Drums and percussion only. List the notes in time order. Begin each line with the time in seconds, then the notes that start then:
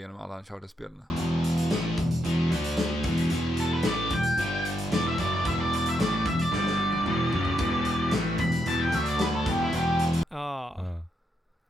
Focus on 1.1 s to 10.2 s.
1.16 closed hi-hat
1.44 closed hi-hat
1.58 closed hi-hat
1.70 snare, closed hi-hat
1.98 kick, closed hi-hat
2.11 closed hi-hat
2.25 closed hi-hat
2.52 closed hi-hat
2.64 closed hi-hat
2.77 snare, closed hi-hat
3.04 kick, snare, closed hi-hat
3.18 closed hi-hat
3.30 closed hi-hat
3.57 closed hi-hat
3.83 snare, closed hi-hat
4.10 kick, closed hi-hat
4.23 closed hi-hat
4.38 closed hi-hat
4.65 closed hi-hat
4.78 closed hi-hat
4.92 snare, closed hi-hat
5.18 kick, closed hi-hat
5.45 kick, closed hi-hat
5.73 closed hi-hat
5.86 closed hi-hat
6.00 snare, closed hi-hat
6.26 kick, closed hi-hat
6.39 closed hi-hat
6.53 snare
6.67 snare
6.92 high tom
7.06 mid tom
7.33 floor tom
7.45 floor tom
7.59 kick, closed hi-hat
7.85 closed hi-hat
8.11 snare, closed hi-hat
8.38 kick, closed hi-hat
8.52 closed hi-hat
8.66 closed hi-hat
8.92 closed hi-hat
9.06 closed hi-hat
9.19 snare, closed hi-hat
9.46 kick, snare, closed hi-hat
9.73 closed hi-hat
10.00 closed hi-hat
10.13 closed hi-hat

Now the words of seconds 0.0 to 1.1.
genom alla Uncharted-spelen.